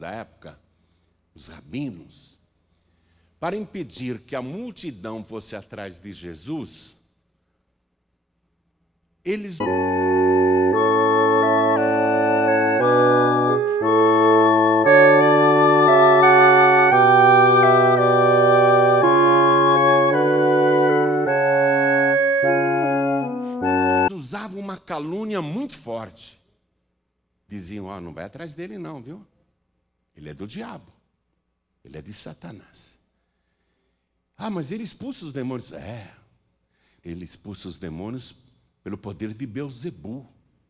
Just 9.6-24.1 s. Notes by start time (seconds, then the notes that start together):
Already playing: G#5
9.66 F#2 C#4 F#4 A5
10.73 A2 A4 A5 C#6
11.43 E5
11.76 D5 F#5 A5
12.48 C#5
12.79 B2 D4 B4 G#5 D6
13.48 G#4
13.82 A2 E4 A4 A5 C#6
14.84 D3 F#4 C#5 A5 D6
15.20 D5
15.88 C#3 E5
16.23 F#5
16.91 B2 G4 G5 D6
17.63 E5
17.97 G4 D5 G5 D6
19.02 C#3 F4 G#5 C#6
19.76 C#5
20.12 D3 F#4 B4 F#5 B5
20.90 A4
21.26 C#3 C#4 C#5 F#5 A5
22.43 C#3 F4 F5 G#5
22.85 C#4
23.23 B3
23.62 F#2 C#4 C#5 F#5 A5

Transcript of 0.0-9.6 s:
da época, os rabinos, para impedir que a multidão fosse atrás de Jesus, eles